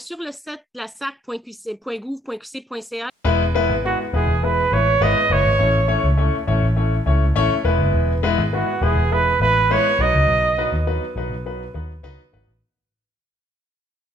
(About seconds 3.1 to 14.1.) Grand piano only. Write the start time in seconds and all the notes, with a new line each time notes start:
3.24 G#3 B3 E4 B4
3.54 G#3 B3 E4 B4
3.85 G#3 B3 E4 B4
4.13 G#3 B3 E4 B4
4.43 G#3 B3 E4 B4
4.72 G#3 B3 E4 B4
5.01 G#3 B3 E4 B4
5.30 G#3 B3 E4 B4
5.59 A3 C#4 E4 C#5
5.88 A3 C#4 E4 C#5
6.17 A3 C#4 E4 C#5
6.47 A3 C#4 E4 C#5
6.76 A3 C#4 E4 C#5
7.06 A3 C#4 E4 C#5
7.36 A3 C#4 E4 C#5
7.64 G#3 B3 E4 B4
8.23 G#3 B3 E4 B4
8.52 G#3 B3 E4 B4
8.82 G#3 B3 E4 B4
9.11 G#3 B3 E4 B4
9.41 G#3 B3 E4 B4
9.70 G#3 B3 E4 B4
10.00 F#3 B3 D#4 B4
10.58 F#3 B3 D#4 B4
10.87 F#3 B3 D#4 B4
11.16 F#3 B3 D#4 B4
11.46 F#3 B3 D#4 B4
11.74 F#3 B3 D#4 B4
12.03 F#3 B3 D#4 B4
12.32 F#3 B3 D#4 B4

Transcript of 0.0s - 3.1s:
sur le site la sac.gouv.qc.ca,